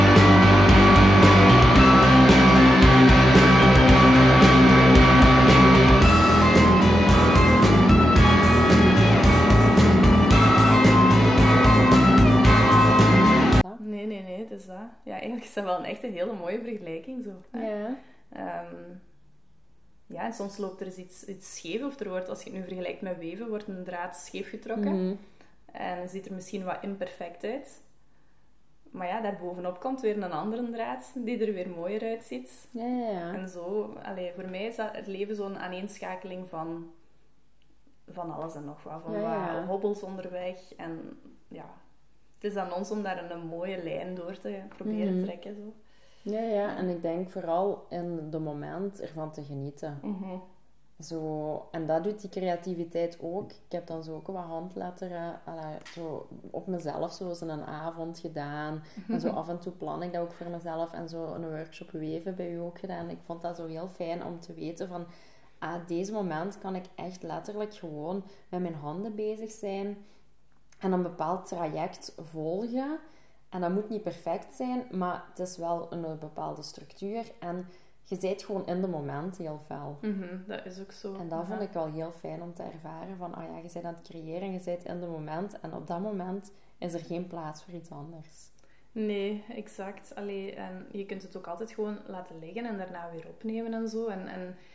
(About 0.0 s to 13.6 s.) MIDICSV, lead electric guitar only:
0, 0, Header, 1, 2, 480
1, 0, Start_track
1, 0, Tempo, 534759
1, 1577, Time_signature, 4, 2, 24, 8
1, 12219, End_track
2, 0, Start_track
2, 0, Title_t, "Lead electric guitar"
2, 0, Program_c, 0, 29
2, 0, Note_on_c, 0, 81, 97
2, 144, Note_on_c, 0, 83, 97
2, 155, Note_off_c, 0, 81, 0
2, 366, Note_off_c, 0, 83, 0
2, 1110, Note_on_c, 0, 71, 94
2, 1327, Note_off_c, 0, 71, 0
2, 1347, Note_on_c, 0, 74, 92
2, 1589, Note_off_c, 0, 74, 0
2, 1592, Note_on_c, 0, 76, 105
2, 1831, Note_off_c, 0, 76, 0
2, 1832, Note_on_c, 0, 79, 103
2, 2310, Note_off_c, 0, 79, 0
2, 2313, Note_on_c, 0, 81, 98
2, 2540, Note_off_c, 0, 81, 0
2, 2543, Note_on_c, 0, 79, 99
2, 4894, Note_off_c, 0, 79, 0
2, 5163, Note_on_c, 0, 74, 76
2, 5401, Note_off_c, 0, 74, 0
2, 5404, Note_on_c, 0, 76, 85
2, 5739, Note_off_c, 0, 76, 0
2, 5759, Note_on_c, 0, 72, 81
2, 6110, Note_off_c, 0, 72, 0
2, 6113, Note_on_c, 0, 71, 70
2, 6343, Note_off_c, 0, 71, 0
2, 6354, Note_on_c, 0, 71, 81
2, 6589, Note_off_c, 0, 71, 0
2, 6593, Note_on_c, 0, 72, 76
2, 6845, Note_on_c, 0, 74, 85
2, 6846, Note_off_c, 0, 72, 0
2, 7077, Note_off_c, 0, 74, 0
2, 7080, Note_on_c, 0, 76, 83
2, 7319, Note_on_c, 0, 80, 91
2, 7330, Note_off_c, 0, 76, 0
2, 8248, Note_off_c, 0, 80, 0
2, 9007, Note_on_c, 0, 74, 86
2, 9256, Note_off_c, 0, 74, 0
2, 9262, Note_on_c, 0, 76, 104
2, 9611, Note_on_c, 0, 72, 89
2, 9627, Note_off_c, 0, 76, 0
2, 9979, Note_off_c, 0, 72, 0
2, 9983, Note_on_c, 0, 71, 81
2, 10223, Note_off_c, 0, 71, 0
2, 10234, Note_on_c, 0, 71, 85
2, 10458, Note_off_c, 0, 71, 0
2, 10461, Note_on_c, 0, 72, 83
2, 10706, Note_off_c, 0, 72, 0
2, 10716, Note_on_c, 0, 76, 93
2, 10935, Note_off_c, 0, 76, 0
2, 10938, Note_on_c, 0, 74, 81
2, 11182, Note_on_c, 0, 72, 72
2, 11185, Note_off_c, 0, 74, 0
2, 12108, Note_off_c, 0, 72, 0
2, 12219, End_track
0, 0, End_of_file